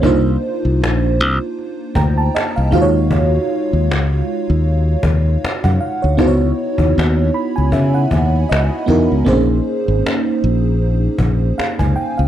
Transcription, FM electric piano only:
0.02 A#3 D4 D#4 F4 C5
1.96 G5 A#5
2.18 A5
2.35 D#5
2.56 F5
2.71 G#3 D#4 F4 F#4 F5
2.75 C5
2.82 C#5
5.64 F#5
5.81 F5
6.02 C#5
6.17 B3 D#4 E4 F#4 C5
6.27 C#5
7.34 B5
7.56 G#5
7.73 E5
7.94 F#5
8.49 D#5
8.86 B3 D#4 E4 F#4 A#4
9.25 A#3 C4 D#4 G#4 C5
9.32 C#4
11.58 F5
11.79 G#5
11.96 G5
12.18 F5

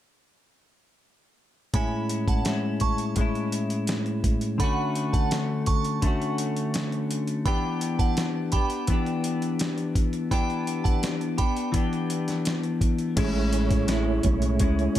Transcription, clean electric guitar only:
1.74 A2 G#3 C#4 E4
2.44 A2 G#3 C#4
2.48 E4
3.15 A2 G#3
3.20 C#4 E4
4.58 D3 A3
4.62 C#4 F#4
6.02 D3 A3
6.06 C#4 F#4
7.46 E3 B3 D4 G4
8.53 B3 D4 G4
8.88 E3 B3 D4
8.93 G4
10.31 E3 B3 D4 G4
11.38 B3 D4 G4
11.72 E3 B3 D4
11.77 G4
13.16 A2 G#3 C#4 E4
13.87 A2 G#3 C#4 E4
14.61 G#3 C#4 E4

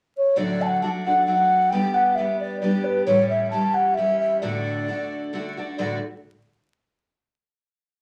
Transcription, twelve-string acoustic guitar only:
0.36 D2 A2 F#3 A3 D4 F#4
0.82 F#3 A3 D4 F#4
1.06 F#3 A3 D4 F#4
1.27 F#3 A3 D4 F#4
1.72 G3 B3 D4 G4
2.18 G3 B3 D4 G4
2.62 G3 B3 D4 G4
3.07 A2 E3 G3 C#4 G4
3.52 E3 G3 C#4 G4
3.97 E3 G3 C#4 G4
4.42 D2 A2 D3 A3 D4 F#4
4.88 D3 A3 D4 F#4
5.33 D3 A3 D4 F#4
5.57 D3 A3 D4 F#4
5.78 D2 A2 D3 A3 D4 F#4

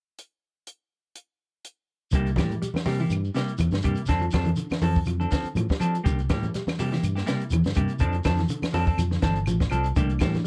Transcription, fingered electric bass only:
2.13 C2
2.37 A2
2.86 C3
3.10 G2
3.59 E2
3.72 G2
3.85 G2
4.09 F2
4.33 F2
4.82 F2
5.07 F2
5.44 muted fingered electric bass stroke
5.55 A2
5.80 F3
6.05 C2
6.29 A2
6.79 C3
7.03 G2
7.51 E2
7.65 G2
7.76 G2
8.01 F2
8.25 F2
8.74 F2
8.98 F2
9.23 G1
9.47 A1
9.72 C2
9.96 C2
10.20 A2

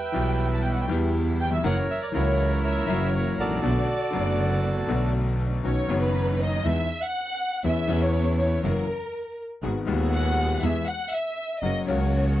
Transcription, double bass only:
0.14 B1
0.89 E2
1.63 F#1
2.13 C#2
2.88 F#1
3.38 A1
3.63 B1
4.13 F#1
4.89 B1
5.64 B1
5.89 F#1
6.64 E2
7.64 E2
7.89 E2
8.63 F#1
9.63 G#1
9.87 D#2
10.62 E2
11.63 F#1
11.88 C#2

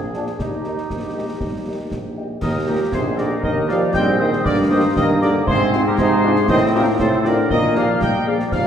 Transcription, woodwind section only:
Already playing: G#4
0.39 G4
2.42 A#4
2.68 G4
2.93 G#4
3.18 A#4
3.43 A#4
3.69 D5
3.94 D#5
4.20 C5
4.45 A#4
4.71 C5
4.97 A#4
5.22 A#4
5.48 G#4
5.86 G4
5.98 G#4
6.49 C5
6.75 G4
7.00 A4
7.26 A#4
7.51 A#4
7.77 D5
8.03 D#5
8.28 D5
8.53 D5

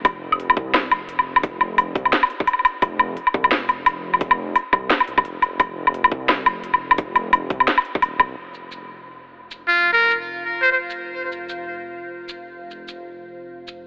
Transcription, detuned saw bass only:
Already playing: F1
0.57 C2
0.91 F1
1.95 C2
2.82 F1
3.34 C2
3.52 F1
4.73 C2
5.08 C2
5.25 F1
6.12 C2
6.46 F1
7.50 C2
8.02 D#1
8.20 C2
8.37 F1

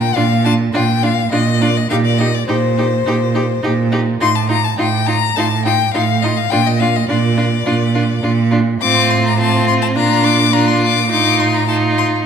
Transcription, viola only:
0.17 D4
0.45 D4
0.74 D4
1.03 D4
1.32 D4
1.61 D4
1.90 D#4
2.20 D#4
2.48 D#4
2.78 D#4
3.06 D#4
3.35 D#4
3.63 D#4
3.92 D#4
4.21 D#4
4.49 D#4
4.78 D#4
5.07 D#4
5.37 D#4
5.65 D#4
5.94 D#4
6.23 D#4
6.52 D4
6.81 D4
7.09 D4
7.37 D4
7.66 D4
7.95 D4
8.23 D4
8.52 D4
8.81 C4
9.39 C4
9.96 D4
10.53 D4
11.10 D#4
11.68 D#4

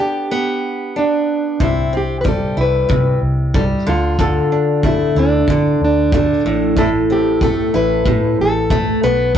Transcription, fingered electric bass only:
1.61 C2
2.57 C2
2.90 C3
3.21 C2
3.87 D2
5.15 D2
5.48 D3
5.80 D2
6.45 A1
7.74 A1
8.05 A2
8.39 A1
9.03 B1

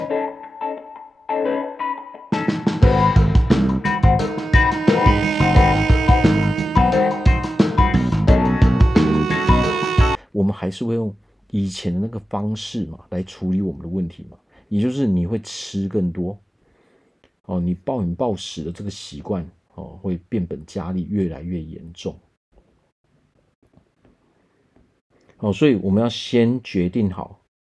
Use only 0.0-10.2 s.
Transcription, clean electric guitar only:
0.09 C#4 D#4 A4
0.29 muted clean electric guitar stroke
0.43 muted clean electric guitar stroke
0.61 C#4 D#4 A4
0.77 muted clean electric guitar stroke
0.96 muted clean electric guitar stroke
1.29 C#4 D#4 A4
1.44 C#4 D#4 B4
1.63 muted clean electric guitar stroke
1.79 C#4 D#4 B4
1.98 muted clean electric guitar stroke
2.14 muted clean electric guitar stroke
2.33 C#4 D#4 A4
2.49 muted clean electric guitar stroke
2.67 muted clean electric guitar stroke
2.83 C4 F#4 B4
3.35 muted clean electric guitar stroke
3.51 muted clean electric guitar stroke
3.70 muted clean electric guitar stroke
3.84 C4 F#4 B4
4.03 C4 F#4 C5
4.38 muted clean electric guitar stroke
4.53 C4 F#4 B4
4.72 muted clean electric guitar stroke
4.88 C4 F#4 B4
5.22 muted clean electric guitar stroke
5.40 C4 F#4 C5
5.55 C4 F#4 B4
5.73 muted clean electric guitar stroke
5.89 muted clean electric guitar stroke
6.08 C4 F#4 B4
6.24 muted clean electric guitar stroke
6.43 muted clean electric guitar stroke
6.75 C4 F#4 B4
6.93 C4 F#4 C5
7.11 muted clean electric guitar stroke
7.27 C4 F#4 C5
7.44 muted clean electric guitar stroke
7.60 muted clean electric guitar stroke
7.78 C4 F#4 B4
7.95 muted clean electric guitar stroke
8.12 muted clean electric guitar stroke
8.27 C#4 D#4 A4
8.80 muted clean electric guitar stroke
8.97 muted clean electric guitar stroke
9.15 muted clean electric guitar stroke
9.30 C#4 D#4 A4
9.49 C#4 D#4 B4
9.83 muted clean electric guitar stroke
10.00 C#4 D#4 A4

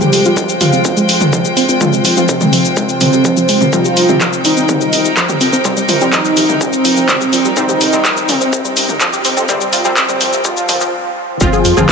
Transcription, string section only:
Already playing: G#3 F4 C5 G5
3.73 D#4 A#4
11.41 G#3 F4 C5 G5

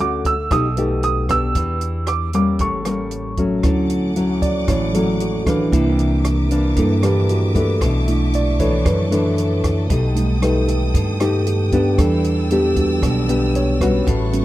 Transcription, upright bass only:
Already playing: D2
0.51 B1
1.55 E2
2.59 A1
3.63 D2
4.68 A1
5.72 C2
6.76 G2
7.81 B1
8.85 F#2
9.90 B1
10.94 G2
11.98 E2
13.02 B1
14.07 A1

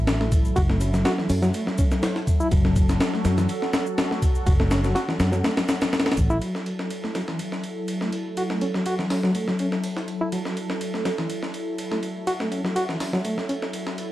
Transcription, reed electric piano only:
0.21 A3
0.56 F#4
0.69 A3
0.80 C#4
0.94 F#3
1.05 F#4
1.18 E3
1.30 C#4
1.42 F#3
1.54 A3
1.67 F#3
1.78 C#4
2.40 E4
2.52 F#3
3.14 A3
3.25 F#3
3.38 E3
4.11 A3
4.46 F#4
4.60 A3
4.71 C#4
4.84 F#3
4.95 F#4
5.08 E3
5.20 C#4
5.32 F#3
5.44 A3
5.57 F#3
5.68 C#4
6.30 E4
6.41 F#3
7.04 A3
7.15 F#3
7.28 E3
8.02 A3
8.37 F#4
8.50 A3
8.62 C#4
8.75 F#3
8.86 F#4
8.99 E3
9.10 C#4
9.23 F#3
9.35 A3
9.48 F#3
9.60 C#4
10.21 E4
10.33 F#3
10.94 A3
11.05 F#3
11.19 E3
11.92 A3
12.27 F#4
12.40 A3
12.51 C#4
12.64 F#3
12.76 F#4
12.89 E3
13.00 C#4
13.13 F#3
13.25 A3
13.38 F#3
13.49 C#4

